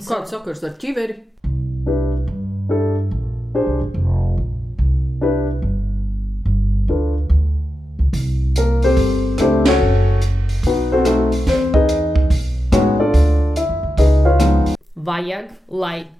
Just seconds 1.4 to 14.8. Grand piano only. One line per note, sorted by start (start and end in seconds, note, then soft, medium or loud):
1.86 2.11 D4 soft
1.86 2.11 E4 soft
1.86 2.11 G4 soft
1.86 2.11 B4 medium
2.69 2.94 D4 soft
2.69 2.94 E4 soft
2.69 2.95 G4 soft
2.69 2.95 A4 medium
3.55 3.79 D4 medium
3.55 3.79 G4 soft
3.55 3.79 G#4 soft
3.55 3.79 C5 medium
5.21 5.46 D4 medium
5.21 5.46 E4 soft
5.21 5.46 G4 medium
5.21 5.46 B4 medium
6.89 7.13 D4 soft
6.89 7.13 F4 soft
6.89 7.13 A4 soft
6.89 7.14 B4 soft
8.58 8.83 A#3 soft
8.58 8.83 A#4 medium
8.84 9.36 C4 medium
8.84 9.36 G4 medium
8.84 9.36 A4 medium
8.84 9.36 C5 medium
9.40 9.64 A3 medium
9.40 9.67 C4 soft
9.40 9.64 D4 medium
9.40 9.64 E4 medium
9.40 9.64 G4 medium
9.40 9.67 A4 soft
9.40 9.66 C5 medium
9.67 10.20 C#4 medium
9.67 10.19 F#4 medium
9.67 10.20 A4 medium
9.67 10.19 C#5 medium
10.66 10.92 B3 soft
10.66 10.91 D#4 soft
10.66 10.92 F#4 soft
10.66 10.91 B4 medium
10.92 11.05 C4 medium
10.92 11.06 F#4 medium
10.92 11.44 A4 medium
10.92 11.44 C5 medium
11.06 11.30 A3 medium
11.06 11.30 C4 medium
11.06 11.31 D#4 medium
11.06 11.31 F#4 medium
11.49 11.75 C4 medium
11.49 11.74 C5 medium
11.74 12.27 D#4 medium
11.74 12.27 G#4 medium
11.74 12.27 B4 medium
11.74 12.27 D#5 medium
12.72 12.97 G#3 medium
12.72 12.97 B3 medium
12.72 12.99 C#4 soft
12.72 12.97 D#4 medium
12.72 12.97 F#4 medium
12.72 12.99 C#5 medium
13.00 13.52 D4 medium
13.00 13.53 F4 medium
13.00 13.53 A4 medium
13.00 13.52 D5 medium
13.57 13.96 E4 medium
13.57 13.95 E5 medium
13.98 14.25 D#4 medium
13.98 14.25 G#4 medium
13.98 14.24 B4 medium
13.98 14.24 D#5 medium
14.25 14.75 F4 medium
14.25 14.75 B4 medium
14.25 14.75 C#5 medium
14.25 14.75 F5 medium
14.39 14.75 F3 medium
14.39 14.75 G#3 soft
14.39 14.75 B3 soft
14.39 14.75 D#4 medium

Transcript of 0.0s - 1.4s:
Kāds sakars ar ķiveri?